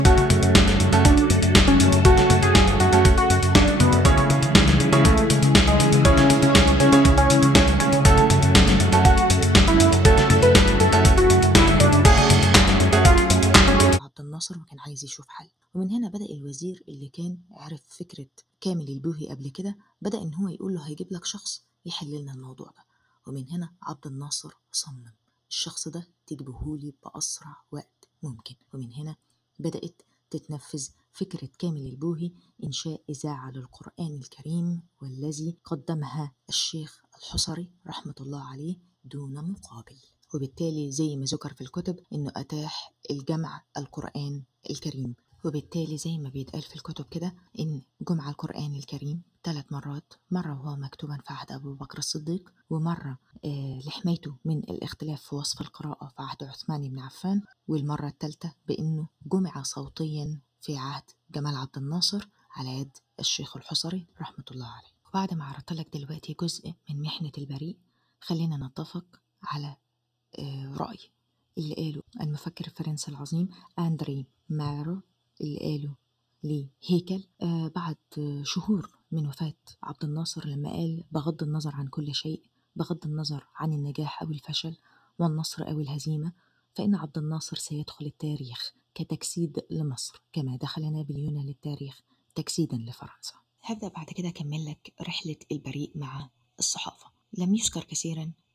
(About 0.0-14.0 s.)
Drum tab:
CC |----------------|----------------|----------------|----------------|
HH |xxxxxxxxxxxxxxxx|xxxxxxxxxxxxxxxx|xxxxxxxxxxxxxxxx|xxxxxxxxxxxxxxxx|
CP |----------------|----------------|----------------|----------------|
SD |----oo------o---|-o--o-------o---|----oo------o---|-o--o-------o---|
T1 |-oo-------------|-oo-----------o-|-oo-------------|-oo-----------o-|
BD |o---o---o---o---|o---o---o---o---|o---o---o---o---|o---o---o---o---|

CC |----------------|----------------|x---------------|
HH |xxxxxxxxxxxxxxxx|xxxxxxxxxxxxxxxx|xxxxxxxxxxxxxxxx|
CP |----------------|----------------|----x-------x---|
SD |----oo------o---|-o--o-------o---|----oo------o---|
T1 |-oo-------------|-oo-----------o-|-oo-------------|
BD |o---o---o---o---|o---o---o---o---|o---o---o---o---|